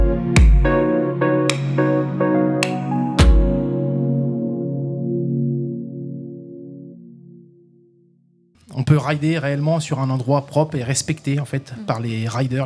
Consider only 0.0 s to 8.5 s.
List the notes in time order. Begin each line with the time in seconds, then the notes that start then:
Already playing: C#3 F3 A#3 C#4 F4 A#4 C#5
0.36 finger snap, kick
0.65 C#3 F#3 B3 D#4 F#4 B4 C#5
1.21 D#4 F#4 B4 C#5
1.50 finger snap
1.78 D#4 F#4 B4 C#5
2.20 D#4 F#4 B4 C#5
2.35 F5
2.63 F#5, finger snap
2.91 G#5
3.17 C#3 F3 A#3 C#4 F4 A#4 C#5, kick, clap, floor tom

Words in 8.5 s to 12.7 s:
on peut rider réellement sur un endroit propre et respecté, en fait, par les riders,